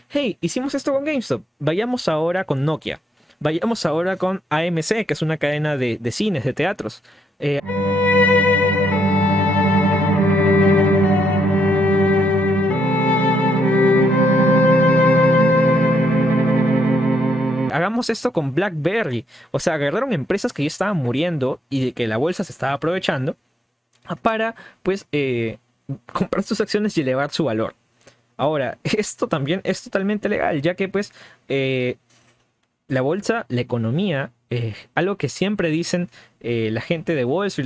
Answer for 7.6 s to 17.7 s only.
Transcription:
<<
  \new Staff \with { instrumentName = "Cello" } { \time 12/8 \key g \major \tempo 4. = 48 b'4. a'4. g'4 fis'8 g'4. | a'4 g'8 c''1 r8 | }
  \new Staff \with { instrumentName = "Cello" } { \clef bass \time 12/8 \key g \major g1. | g2. a2. | }
  \new Staff \with { instrumentName = "Cello" } { \clef bass \time 12/8 \key g \major d1. | e1. | }
  \new Staff \with { instrumentName = "Cello" } { \clef bass \time 12/8 \key g \major g,1. | c1. | }
>>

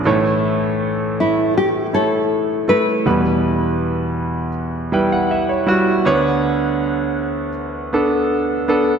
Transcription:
<<
  \new Staff \with { instrumentName = "Nylon-string guitar" } { \time 4/4 \key a \mixolydian \tempo 4 = 80 r4. e'8 g'8 a'4 b'8~ | b'2~ b'8 r4. | r1 | }
  \new Staff \with { instrumentName = "Grand piano" } { \time 4/4 \key a \mixolydian << { r1 | r2 r8 g''16 fis''16 e''16 cis''8. | r1 | } \\ { <a e' cis''>2 r8 <a e' cis''>4 <a e' a'>8 | <g e' b'>2 r8 <g e' b'>4 <g e' fis'>8 | <b d' cis''>2 r8 <b d' a'>4 <b d' a'>8 | } >> }
  \new Staff \with { instrumentName = "Grand piano" } { \clef bass \time 4/4 \key a \mixolydian <a, e>1 | <e, b,>1 | <d, d>1 | }
>>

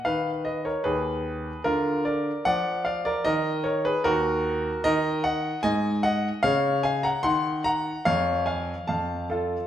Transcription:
<<
  \new Staff \with { instrumentName = "Grand piano" } { \time 2/4 \key ees \minor \tempo 4 = 75 <ces'' f''>8 <ces'' ees''>16 <bes' des''>16 <aes' ces''>4 | <f' bes'>8 <bes' d''>8 <d'' ges''>8 <d'' f''>16 <bes' d''>16 | <bes' ees''>8 <bes' des''>16 <aes' ces''>16 <ges' bes'>4 | \key f \phrygian <bes' ees''>8 <ees'' ges''>8 <ees'' aes''>8 <ees'' ges''>8 |
<des'' f''>8 <f'' aes''>16 <ges'' bes''>16 <ges'' c'''>8 <ges'' bes''>8 | <des'' f''>8 <f'' aes''>8 <f'' a''>8 <f' a'>8 | }
  \new Staff \with { instrumentName = "Grand piano" } { \clef bass \time 2/4 \key ees \minor ees4 ees,4 | d4 f4 | ees4 ees,4 | \key f \phrygian ees4 aes,4 |
des4 ees4 | f,4 f,4 | }
>>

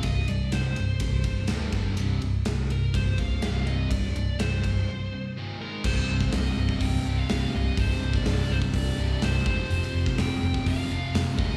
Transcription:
<<
  \new Staff \with { instrumentName = "Lead electric guitar" } { \time 4/4 \key c \minor \tempo 4 = 124 ees''8 d''8 c''2~ c''8 r8 | r4. bes'8 c''8 f''4 ees''8 | d''4 c''2 r8 bes'8 | c''4 ees''4 g''8. f''8. ees''8 |
c''8. d''8. c''8 d''4 c''8 c''8~ | c''4 g''4 f''4 f''8 ees''8 | }
  \new Staff \with { instrumentName = "Overdriven electric guitar" } { \clef bass \time 4/4 \key c \minor <c, g,>8 <c, g,>8 <c, g,>8 <c, g,>8 <c, g,>8 <c, g,>8 <d, a, d>8 <g, d g>8 | <c, g, c>8 <c, g,>8 <c, g,>8 <c, g,>8 <c, g,>8 <c, g,>8 <c, g, c>8 <c, g, c>8 | <c, g,>8 <c, g,>8 <c, g,>8 <c, g,>8 <c, g,>8 <c, g,>8 <ees, bes, ees>8 <aes, ees aes>8 | <c, g, c>2~ <c, g, c>8 <c, g, c>8 <c, g, c>4 |
<c, g, c>2~ <c, g, c>8 <c, g, c>8 <c, g, c>8 <f, c f>8~ | <f, c f>2 <f, c f>8 <f, c f>4 <ees, bes, ees>8 | }
  \new Staff \with { instrumentName = "Picked electric bass" } { \clef bass \time 4/4 \key c \minor c,,8 c,,8 c,,8 c,,8 c,,8 c,,8 d,,8 g,,8 | c,,8 c,,8 c,,4 c,,8 c,,8 c,,4 | c,,8 c,,8 c,,8 c,,8 r2 | c,,8 c,,8 c,,8 c,,8 c,,8 c,,8 c,,8 c,,8 |
c,,8 c,,8 c,,8 c,,8 c,,8 c,,8 c,,8 f,,8 | f,,8 f,,8 f,,8 f,,8 f,,8 f,,8 f,,8 ees,,8 | }
  \new DrumStaff \with { instrumentName = "Drums" } \drummode { \time 4/4 <bd cymr>8 cymr8 <cymr sn>8 cymr8 <bd cymr>8 <bd cymr>8 <cymr sn>8 <bd cymr>8 | cymr8 cymr8 <cymr sn>8 cymr8 <bd cymr>8 <bd cymr>8 <cymr sn>8 cymr8 | <bd cymr>16 sn16 cymr8 <cymr sn>8 <bd cymr>8 r4 r4 | <cymc bd>8. <bd sn>16 <hho sn>8. bd16 <hho bd>4 <hho sn>4 |
<hho bd>16 sn8 <bd sn>16 <hho sn>8. bd16 <hho bd>4 <hho sn>8 bd8 | hho16 sn8 <bd sn>16 <hho sn>8. bd16 <hho bd>4 <hho sn>8 bd8 | }
>>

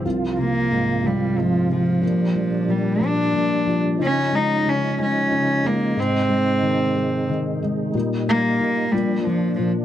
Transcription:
<<
  \new Staff \with { instrumentName = "Cello" } { \time 6/8 \key bes \mixolydian \tempo 4. = 61 r8 bes4 g8 f8 f8~ | f4 g8 d'4 r8 | des'8 ees'8 des'8 des'4 bes8 | c'2 r4 |
r8 bes4 g8 f8 f8 | }
  \new Staff \with { instrumentName = "Tonewheel organ" } { \time 6/8 \key bes \mixolydian f'2. | d'2. | ees'2.~ | ees'2.~ |
ees'4. d'4. | }
  \new Staff \with { instrumentName = "Tonewheel organ" } { \clef bass \time 6/8 \key bes \mixolydian << { f2. | g2. | f2. | aes2. |
g4. f4. | } \\ { c2. | bes,2. | des2. | c2. |
bes,2. | } >> }
  \new Staff \with { instrumentName = "Felt piano" } { \clef bass \time 6/8 \key bes \mixolydian c,8 c8 aes,8 c8 aes,8 c8 | bes,8 f8 bes,8 f8 bes,8 f8 | des8 aes8 des8 aes8 des8 aes8 | aes,8 aes8 ees8 aes8 ees8 aes8 |
bes,8 g8 bes,8 bes,8 f8 bes,8 | }
>>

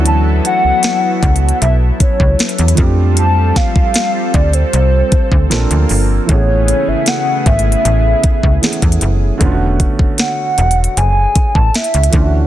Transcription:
<<
  \new Staff \with { instrumentName = "Soft synth lead" } { \time 4/4 \key e \mixolydian \tempo 4 = 77 a''8 fis''4. e''8 cis''4 r8 | a''8 f''4 d''16 c''4. r8. | cis''8. e''16 fis''8 e''2 r8 | r4 fis''4 gis''8. a''16 e''8. r16 | }
  \new Staff \with { instrumentName = "Analog synth pad" } { \time 4/4 \key e \mixolydian << { <b a'>2.~ <b a'>8 <c' a'>8~ | <c' a'>1 | <cis b gis'>1 | r1 | } \\ { <fis e'>2.~ <fis e'>8 <g f'>8~ | <g f'>2. <bes f'>4 | <a e'>1 | r1 | } >> }
  \new Staff \with { instrumentName = "Grand piano" } { \time 4/4 \key e \mixolydian <e a cis' d' fis'>2.~ <e a cis' d' fis'>8 <f a c' d' g'>8~ | <f a c' d' g'>2. <f bes c' d' a'>4 | <e a b cis' gis'>2. <e a b cis' gis'>4 | <d a b cis' f' fis'>2.~ <d a b cis' f' fis'>8 <e a cis' d' f' fis'>8 | }
  \new Staff \with { instrumentName = "FM bass" } { \clef bass \time 4/4 \key e \mixolydian d,8. cis,16 r8 cis,8 b,,8 r16 cis,16 r16 e,16 f,8~ | f,8. d,16 r8 d,8 c,8 r16 d,16 bes,,16 d,16 g,,8 | a,,8. gis,,16 r8 gis,,8 a,,8 r16 cis,16 r16 e,16 fis,,8 | e,,8. e,,16 r8 e,,8 fis,,8 r16 a,,16 r16 cis,16 d,8 | }
  \new DrumStaff \with { instrumentName = "Drums" } \drummode { \time 4/4 hh8 hh8 \tuplet 3/2 { <hh sn>16 r16 r16 <hh bd>16 hh16 hh16 } hh8 <hh bd>16 bd16 <hh sn>32 hh32 hh32 hh32 <hh bd>8 | hh8 <hh bd sn>16 bd16 <hh sn>8 <hh bd>16 hh16 hh8 <hh bd>16 bd16 <hh sn>16 hh16 hho8 | <hh bd>8 hh8 \tuplet 3/2 { <hh sn>16 r16 r16 <hh bd>16 hh16 hh16 } hh8 <hh bd>16 bd16 <hh sn>32 hh32 <hh bd>32 hh32 hh8 | <hh bd>8 <hh bd>16 bd16 \tuplet 3/2 { <hh sn>16 r16 r16 hh16 hh16 hh16 } hh8 <hh bd>16 bd16 <hh sn>32 hh32 hh32 hh32 <hh bd>8 | }
>>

